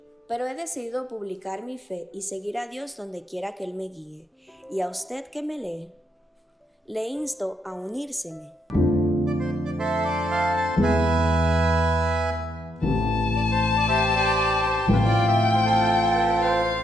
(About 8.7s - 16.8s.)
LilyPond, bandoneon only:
\new Staff \with { instrumentName = "Bandoneon" } { \time 4/4 \key f \lydian \tempo 4 = 118 << { r4 d''16 c''8 d''16 e''8 d''8 f''8 a''8 | gis''2. r4 | r4 d''16 c''8 d''16 e''8 d''4 c''8 | b'16 d''8 e''8 c''16 a'2 r8 | } \\ { r2 <a' c''>2 | <b' e''>2. r4 | r2 <g' c''>8 g'4. | f'4. <c' f'>2 r8 | } >> }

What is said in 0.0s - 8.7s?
Pero he decidido publicar mi fe y seguir a Dios donde quiera que Él me guíe. Y a usted que me lee, le insto a unírseme.